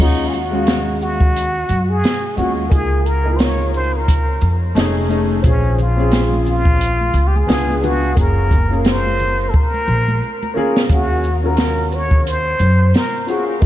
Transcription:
Already playing: grand piano G#3
0.00 upright bass D#2, grand piano C#4 F4 F#4, muted trumpet D#4
0.29 muted trumpet G#4
0.34 muted trumpet F#4, closed hi-hat, shaker
0.51 grand piano G#3 C#4 F#4 F5
0.67 snare, closed hi-hat
1.02 muted trumpet F#4, shaker
1.20 kick
1.36 closed hi-hat
1.69 upright bass F#2, closed hi-hat, shaker
1.90 muted trumpet G#4
2.04 snare, closed hi-hat
2.36 upright bass D#2, grand piano G#3 C#4 F4 F#4, muted trumpet F#4, shaker
2.70 upright bass C#2, grand piano A#3 D#4 F4 G#4, muted trumpet G#4, kick, closed hi-hat
3.06 muted trumpet A#4, closed hi-hat, shaker
3.24 grand piano A#3 D#4 E4 A#4
3.32 grand piano F4
3.36 muted trumpet C5, snare, closed hi-hat
3.41 muted trumpet C#5
3.74 muted trumpet C5, shaker
3.96 muted trumpet A#4
4.08 kick, closed hi-hat
4.41 upright bass F2, shaker
4.75 upright bass F1, grand piano A3 C#4 D#4 G#4, snare, closed hi-hat
5.08 grand piano A3 C#4 D#4 G#4, shaker
5.42 upright bass A#1, grand piano C#4 F4 G#4 C5, kick, closed hi-hat, maracas
5.48 muted trumpet C#4
5.64 maracas
5.79 muted trumpet F4, low conga, maracas, shaker
5.97 grand piano C4 C#4 F4 G#4, maracas
6.11 snare, closed hi-hat, maracas
6.33 high conga, maracas
6.46 muted trumpet F4, low conga, shaker, maracas
6.65 kick, maracas
6.81 closed hi-hat, maracas
7.01 high conga, maracas
7.14 upright bass C#2, closed hi-hat, shaker, maracas
7.27 muted trumpet G4
7.36 muted trumpet G#4, high conga, maracas
7.47 upright bass C#2, grand piano B3 D4 F4 G#4, snare, closed hi-hat, maracas
7.70 high conga, maracas
7.81 grand piano B3 D4 F4 B4, low conga, shaker, maracas
7.85 muted trumpet F#4
8.04 maracas
8.15 upright bass F#1, grand piano A#3 C#4 F4 G#4, kick, closed hi-hat, maracas
8.19 muted trumpet A#4
8.37 maracas
8.51 kick, closed hi-hat, low conga, shaker, maracas
8.68 grand piano A#3 C#4 F4 G#4
8.73 maracas
8.85 muted trumpet C5, snare, closed hi-hat, maracas
9.07 high conga, maracas
9.19 low conga, shaker, maracas
9.41 maracas
9.50 muted trumpet A4
9.54 muted trumpet A#4, kick, maracas
9.74 high conga, maracas
9.88 upright bass A#1, maracas
10.08 high conga, maracas
10.23 maracas
10.43 high conga, maracas
10.54 grand piano A#3 C#4 F4 G#4, low conga, maracas
10.76 snare, maracas
10.88 upright bass D#2, grand piano C#4 F#4 G#4 F5, muted trumpet F#4, kick, closed hi-hat
11.24 shaker
11.42 grand piano C#4 F4 F#4 A#4
11.46 muted trumpet A#4
11.57 snare, closed hi-hat
11.92 muted trumpet C#5, shaker
12.11 kick
12.27 muted trumpet C5, closed hi-hat
12.59 upright bass F#2, closed hi-hat, shaker
12.94 muted trumpet A#4, snare, closed hi-hat
13.26 grand piano C#4 F4 F#4 G#4, shaker
13.30 muted trumpet F#4
13.60 upright bass C#2, grand piano A#3 D#4 F4, kick, closed hi-hat

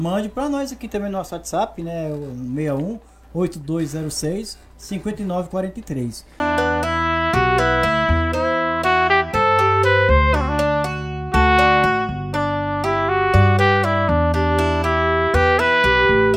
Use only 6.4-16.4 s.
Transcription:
Already playing: upright bass E2, trumpet D4, cuban tres E4
6.58 cuban tres B3
6.83 cuban tres E4, trumpet E4
7.33 upright bass B1, trumpet F#4, cuban tres G4
7.58 cuban tres B3, trumpet E4
7.83 upright bass D2, cuban tres E4
8.09 upright bass E2
8.33 trumpet E4, cuban tres C5
8.83 cuban tres E4, trumpet F#4
9.10 trumpet G4
9.33 upright bass G2, trumpet A4, cuban tres C5
9.59 cuban tres G4
9.83 trumpet B4, cuban tres C5
10.09 upright bass D2, trumpet C5
10.34 trumpet D4, cuban tres F#4
10.41 trumpet C4
10.49 trumpet D4
10.59 cuban tres D4
10.84 cuban tres F#4
11.34 upright bass D2, trumpet F#4, cuban tres A4
11.59 cuban tres D4
11.84 upright bass A1, cuban tres F#4
12.09 upright bass G1
12.34 trumpet D4, cuban tres D5
12.84 trumpet E4, cuban tres G4
13.09 trumpet F#4
13.34 upright bass G2, cuban tres D5
13.59 trumpet G4, cuban tres B4
13.84 trumpet E4, cuban tres D5
14.09 upright bass E2, trumpet D4
14.34 trumpet D4, cuban tres G4
14.59 cuban tres E4
14.84 trumpet E4, cuban tres G4
15.34 upright bass E2, trumpet G4, cuban tres B4
15.59 cuban tres E4, trumpet B4
15.84 upright bass B1, cuban tres G4
16.09 upright bass A1
16.34 cuban tres E5

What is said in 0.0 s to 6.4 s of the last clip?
mande para nós aqui também no nosso WhatsApp, né? O 61 8206 5943.